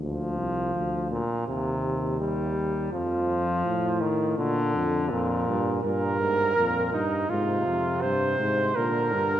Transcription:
0.02 0.40 D2 medium
0.02 1.07 F3 medium
0.38 0.75 C2 medium
0.75 1.21 D2 medium
1.11 1.46 A#2 medium
1.47 2.89 D#2 medium
1.47 2.18 C3 medium
2.20 2.91 G3 medium
2.93 3.64 F2 medium
2.93 4.02 F3 medium
3.66 4.37 A2 medium
4.01 4.38 D#3 medium
4.38 4.76 A#2 medium
4.38 5.12 D3 medium
4.75 5.11 F2 medium
5.11 5.47 F2 medium
5.11 5.83 A#2 medium
5.48 5.83 G2 medium
5.83 6.55 G2 medium
5.83 6.19 A#2 medium
5.83 6.89 A#4 loud
6.20 6.55 G#2 medium
6.56 6.92 F2 medium
6.56 7.03 A#2 medium
6.93 7.29 G2 medium
6.93 7.32 D#4 medium
7.29 7.65 G#2 medium
7.29 8.72 C3 medium
7.29 8.03 F4 medium
7.67 8.05 F2 medium
8.02 8.39 G2 medium
8.02 8.77 C5 medium
8.39 8.75 G#2 medium
8.76 9.15 A#2 medium
8.76 9.40 D3 medium
8.76 9.40 A#4 loud
9.13 9.40 G2 medium

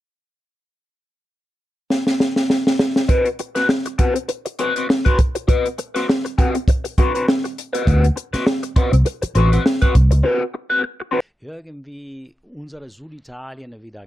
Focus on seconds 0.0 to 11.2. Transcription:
1.90 snare medium
2.07 snare medium
2.20 snare medium
2.36 snare medium
2.50 snare medium
2.67 snare medium
2.79 snare loud
2.96 snare medium
3.09 3.26 C4 medium
3.09 3.27 F#4 medium
3.09 3.27 B4 medium
3.09 kick medium
3.09 closed hi-hat medium
3.25 closed hi-hat soft
3.39 muted overdriven electric guitar stroke soft
3.39 closed hi-hat medium
3.55 3.67 C4 soft
3.55 3.67 F#4 medium
3.55 3.66 B4 medium
3.55 snare soft
3.55 closed hi-hat soft
3.69 muted overdriven electric guitar stroke soft
3.69 snare medium
3.86 muted overdriven electric guitar stroke soft
3.86 closed hi-hat soft
3.99 4.16 C4 medium
3.99 4.14 F#4 medium
3.99 4.13 B4 medium
3.99 kick medium
3.99 closed hi-hat medium
4.15 muted overdriven electric guitar stroke medium
4.15 closed hi-hat soft
4.28 muted overdriven electric guitar stroke soft
4.28 closed hi-hat medium
4.46 muted overdriven electric guitar stroke soft
4.46 closed hi-hat medium
4.59 4.72 C4 medium
4.59 4.73 F#4 medium
4.59 4.73 B4 medium
4.59 closed hi-hat soft
4.76 4.86 C4 soft
4.76 4.87 F#4 soft
4.76 4.86 B4 soft
4.76 closed hi-hat soft
4.88 muted overdriven electric guitar stroke soft
4.88 snare loud
5.05 5.18 C4 medium
5.05 5.18 F#4 medium
5.05 5.19 B4 medium
5.05 kick medium
5.05 closed hi-hat soft
5.19 muted overdriven electric guitar stroke soft
5.19 kick medium
5.19 closed hi-hat medium
5.35 muted overdriven electric guitar stroke medium
5.35 closed hi-hat medium
5.48 5.65 C4 medium
5.48 5.65 F#4 medium
5.48 5.66 B4 medium
5.48 kick medium
5.48 closed hi-hat medium
5.66 closed hi-hat soft
5.78 muted overdriven electric guitar stroke soft
5.78 closed hi-hat medium
5.95 6.06 C4 medium
5.95 6.06 F#4 medium
5.95 6.05 B4 medium
5.95 snare soft
5.95 closed hi-hat soft
6.08 muted overdriven electric guitar stroke soft
6.08 snare medium
6.25 muted overdriven electric guitar stroke soft
6.25 closed hi-hat soft
6.38 6.55 C4 loud
6.38 6.55 F#4 medium
6.38 6.54 B4 medium
6.38 kick loud
6.38 closed hi-hat medium
6.55 muted overdriven electric guitar stroke soft
6.55 closed hi-hat soft
6.68 muted overdriven electric guitar stroke soft
6.68 kick medium
6.68 closed hi-hat medium
6.84 muted overdriven electric guitar stroke soft
6.84 closed hi-hat medium
6.98 7.11 C4 medium
6.98 7.11 F#4 medium
6.98 7.12 B4 medium
6.98 kick medium
6.98 closed hi-hat medium
7.14 7.26 C4 soft
7.14 7.25 F#4 soft
7.14 7.25 B4 medium
7.14 closed hi-hat soft
7.28 muted overdriven electric guitar stroke soft
7.28 snare loud
7.44 muted overdriven electric guitar stroke soft
7.44 closed hi-hat soft
7.58 closed hi-hat medium
7.73 7.85 C4 medium
7.73 7.86 F#4 medium
7.73 7.87 B4 medium
7.73 closed hi-hat medium
7.86 8.09 D2 loud
7.86 8.03 C4 medium
7.86 8.04 F#4 medium
7.86 8.04 B4 medium
7.86 kick medium
7.86 closed hi-hat medium
8.04 closed hi-hat soft
8.16 muted overdriven electric guitar stroke soft
8.16 closed hi-hat medium
8.33 8.44 C4 medium
8.33 8.44 F#4 medium
8.33 8.43 B4 medium
8.33 muted fingered electric bass stroke soft
8.33 snare soft
8.33 closed hi-hat soft
8.46 muted overdriven electric guitar stroke soft
8.46 snare loud
8.63 muted overdriven electric guitar stroke soft
8.63 closed hi-hat soft
8.76 8.93 C4 medium
8.76 8.92 F#4 medium
8.76 8.91 B4 medium
8.76 muted fingered electric bass stroke soft
8.76 kick loud
8.76 closed hi-hat medium
8.92 9.02 C2 medium
8.92 muted overdriven electric guitar stroke soft
8.92 closed hi-hat medium
9.05 muted overdriven electric guitar stroke soft
9.05 closed hi-hat medium
9.22 muted overdriven electric guitar stroke soft
9.22 muted fingered electric bass stroke soft
9.22 closed hi-hat medium
9.35 9.57 A1 medium
9.35 9.49 C4 medium
9.35 9.49 F#4 medium
9.35 9.49 B4 medium
9.35 closed hi-hat medium
9.52 9.63 C4 soft
9.52 9.63 F#4 soft
9.52 9.62 B4 medium
9.52 closed hi-hat soft
9.66 snare loud
9.82 9.94 C4 medium
9.82 9.95 F#4 medium
9.82 9.95 B4 medium
9.82 kick medium
9.82 closed hi-hat soft
9.95 10.11 C2 medium
9.95 muted overdriven electric guitar stroke soft
9.95 kick medium
9.95 closed hi-hat medium
10.11 10.21 C#2 medium
10.11 muted overdriven electric guitar stroke soft
10.11 closed hi-hat medium
10.23 10.41 C4 medium
10.23 10.41 F#4 medium
10.23 10.42 B4 medium
10.54 muted overdriven electric guitar stroke soft
10.70 10.82 C4 medium
10.70 10.81 F#4 medium
10.70 10.81 B4 medium
10.83 muted overdriven electric guitar stroke soft
11.00 muted overdriven electric guitar stroke soft
11.11 11.21 C4 medium
11.11 11.21 F#4 medium
11.11 11.21 B4 medium

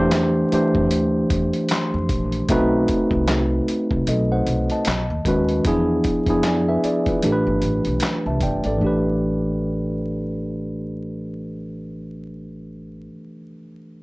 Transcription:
0.00 0.45 E2 medium
0.00 0.52 E3 medium
0.00 0.53 A3 medium
0.00 0.53 D4 medium
0.00 0.54 G4 medium
0.00 0.54 C5 loud
0.11 snare medium
0.11 clap medium
0.11 closed hi-hat medium
0.52 1.92 E3 medium
0.52 1.92 A3 medium
0.52 1.92 D4 medium
0.52 1.92 G4 medium
0.52 1.93 C5 medium
0.52 muted upright bass stroke soft
0.52 closed hi-hat medium
0.75 0.92 F2 medium
0.75 kick medium
0.91 1.26 D2 medium
0.91 closed hi-hat medium
1.30 1.51 E2 medium
1.30 kick medium
1.30 closed hi-hat medium
1.53 closed hi-hat soft
1.69 2.46 C6 medium
1.69 snare medium
1.69 clap medium
1.69 closed hi-hat loud
1.94 2.08 F2 medium
2.09 2.44 A#1 medium
2.09 kick medium
2.09 closed hi-hat medium
2.32 closed hi-hat soft
2.49 2.84 B1 medium
2.49 3.89 A3 loud
2.49 3.89 C4 medium
2.49 3.90 D#4 medium
2.49 3.90 F#4 medium
2.49 3.90 B4 loud
2.49 kick loud
2.49 closed hi-hat medium
2.88 kick medium
2.88 closed hi-hat medium
3.11 3.61 C2 medium
3.11 kick medium
3.27 snare medium
3.27 clap medium
3.27 closed hi-hat medium
3.68 muted upright bass stroke soft
3.68 closed hi-hat medium
3.91 4.05 C2 medium
3.91 kick medium
4.07 4.42 B1 medium
4.07 4.30 A4 soft
4.07 4.30 D#5 medium
4.07 closed hi-hat medium
4.32 4.69 C5 medium
4.32 4.68 F#5 medium
4.47 4.67 B1 medium
4.47 closed hi-hat medium
4.70 5.08 D#5 soft
4.70 5.08 A5 medium
4.70 closed hi-hat soft
4.85 5.07 B1 medium
4.85 snare medium
4.85 clap medium
4.85 closed hi-hat medium
5.10 5.24 D#2 medium
5.25 5.60 D#2 medium
5.25 5.60 D#3 medium
5.25 5.61 G#3 medium
5.25 5.61 C#4 medium
5.25 5.61 F#4 medium
5.25 5.62 B4 medium
5.25 kick medium
5.25 closed hi-hat medium
5.49 closed hi-hat soft
5.65 6.00 E2 medium
5.65 6.18 F3 medium
5.65 6.18 B3 medium
5.65 6.19 D4 medium
5.65 6.19 E4 medium
5.65 6.19 G#4 loud
5.65 kick loud
5.65 closed hi-hat medium
6.04 kick medium
6.04 closed hi-hat medium
6.26 6.76 F2 medium
6.26 6.76 F3 medium
6.26 6.77 B3 medium
6.26 6.77 D4 medium
6.26 6.44 E4 medium
6.26 6.45 G#4 medium
6.26 kick medium
6.26 closed hi-hat soft
6.43 6.67 D5 soft
6.43 6.67 G#5 medium
6.43 snare medium
6.43 clap medium
6.43 closed hi-hat medium
6.68 6.83 B4 medium
6.68 6.83 E5 medium
6.84 7.06 G#4 soft
6.84 7.06 D5 medium
6.84 muted upright bass stroke soft
6.84 closed hi-hat medium
7.06 7.21 E2 medium
7.06 7.45 F4 soft
7.06 7.31 B4 soft
7.06 kick medium
7.06 closed hi-hat soft
7.22 7.43 A1 medium
7.22 8.63 E3 medium
7.22 8.63 A3 medium
7.22 8.63 D4 medium
7.22 8.64 G4 medium
7.22 7.32 A4 medium
7.22 closed hi-hat medium
7.32 8.06 B4 medium
7.47 7.61 G1 medium
7.62 7.83 A1 medium
7.62 closed hi-hat medium
7.85 8.00 B1 medium
7.85 closed hi-hat soft
8.00 snare medium
8.00 clap medium
8.00 closed hi-hat medium
8.26 8.40 C2 medium
8.26 8.41 E5 soft
8.26 8.41 A5 soft
8.40 8.61 G1 medium
8.40 8.64 D5 soft
8.40 8.64 G5 medium
8.40 kick medium
8.40 closed hi-hat medium
8.64 8.79 G#1 medium
8.64 9.03 A4 soft
8.64 9.03 D5 medium
8.64 closed hi-hat soft
8.77 13.08 A1 medium
8.77 13.05 E3 medium
8.77 13.07 A3 medium
8.82 13.10 D4 medium
8.82 13.12 G4 medium
8.87 13.14 B4 medium

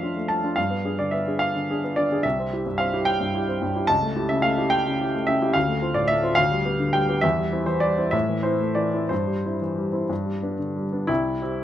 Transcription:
0.00 0.54 F2 soft
0.00 0.30 F3 soft
0.00 0.17 A3 soft
0.00 0.03 D4 soft
0.00 0.15 D4 soft
0.00 0.03 F4 soft
0.00 0.15 F4 soft
0.00 0.59 D5 medium
0.00 0.59 E5 medium
0.00 0.29 F5 medium
0.17 0.38 A3 soft
0.28 0.52 F3 soft
0.28 0.56 A5 medium
0.44 0.56 D4 soft
0.44 0.56 F4 soft
0.56 2.20 G2 soft
0.56 0.98 F5 medium
0.70 0.93 B3 soft
0.85 0.97 D4 soft
0.85 0.98 G#4 soft
0.99 1.22 D3 soft
0.99 1.13 D5 medium
1.11 1.36 B3 soft
1.11 1.40 E5 medium
1.28 1.53 D4 soft
1.28 1.53 G#4 soft
1.39 1.96 F5 medium
1.55 1.78 D3 soft
1.70 1.82 D4 soft
1.70 1.82 G#4 soft
1.84 2.06 B3 soft
1.96 2.19 D3 soft
1.96 2.24 D5 medium
2.12 2.24 D4 soft
2.12 2.24 G#4 soft
2.23 3.85 C2 medium
2.23 2.78 E5 medium
2.39 2.60 C4 soft
2.53 2.64 E4 soft
2.53 2.65 G4 soft
2.66 2.87 G2 soft
2.78 3.01 C4 soft
2.78 3.05 F5 medium
2.93 3.18 E4 soft
2.93 3.18 G4 soft
3.05 3.61 G5 medium
3.20 3.42 G2 soft
3.34 3.46 E4 soft
3.34 3.47 G4 soft
3.48 3.70 C4 soft
3.62 3.83 G2 soft
3.76 3.88 E4 soft
3.76 3.88 G4 soft
3.87 5.52 C#2 medium
3.87 4.29 A5 loud
4.03 4.25 A3 soft
4.16 4.28 E4 soft
4.16 4.29 G4 soft
4.29 4.52 C#3 soft
4.29 4.43 E5 medium
4.42 4.66 A3 soft
4.42 4.71 F5 medium
4.58 4.83 E4 soft
4.58 4.83 G4 soft
4.70 5.27 G5 loud
4.86 5.09 C#3 soft
5.01 5.13 E4 soft
5.01 5.13 G4 soft
5.15 5.37 A3 soft
5.27 5.50 C#3 soft
5.27 5.55 E5 medium
5.42 5.54 E4 soft
5.42 5.54 G4 soft
5.53 6.36 D2 medium
5.53 5.95 F5 medium
5.68 5.90 A3 soft
5.82 5.95 C4 soft
5.82 5.95 F4 soft
5.94 6.18 A2 soft
5.94 6.09 D5 medium
6.08 6.32 A3 soft
6.08 6.37 E5 medium
6.23 6.36 C4 soft
6.23 6.36 F4 soft
6.35 7.20 D2 medium
6.35 6.93 F5 loud
6.51 6.74 G3 soft
6.65 6.78 B3 soft
6.65 6.79 G4 soft
6.79 7.03 D3 soft
6.93 7.17 G3 soft
6.93 7.23 G5 medium
7.09 7.22 B3 soft
7.09 7.22 G4 soft
7.21 8.11 E2 medium
7.21 7.67 E5 medium
7.38 7.61 G3 soft
7.52 7.66 C4 soft
7.52 7.66 E4 soft
7.66 7.92 E3 soft
7.66 7.82 C5 medium
7.80 8.07 G3 soft
7.80 8.12 D5 medium
7.98 8.12 C4 soft
7.98 8.12 E4 soft
8.11 9.07 A2 medium
8.11 8.44 E5 medium
8.29 8.55 E3 soft
8.43 8.59 C4 soft
8.43 8.59 E4 soft
8.43 8.76 C5 medium
8.60 8.87 A3 soft
8.75 9.03 E3 soft
8.75 9.09 D5 medium
8.94 9.09 C4 soft
8.94 9.09 E4 soft
9.09 10.07 G2 medium
9.09 10.09 C5 medium
9.27 9.54 G3 soft
9.45 9.60 C4 soft
9.45 9.60 E4 soft
9.62 9.87 E3 soft
9.78 10.03 G3 soft
9.92 10.07 C4 soft
9.92 10.08 E4 soft
10.09 11.05 G2 medium
10.25 10.52 G3 soft
10.43 10.57 B3 soft
10.43 10.57 D4 soft
10.59 10.85 D3 soft
10.76 11.02 G3 soft
10.92 11.07 B3 soft
10.92 11.07 D4 soft
11.07 11.40 C2 medium
11.07 11.63 E4 medium
11.42 11.63 G4 soft
11.42 11.63 C5 soft
11.42 11.63 E5 soft

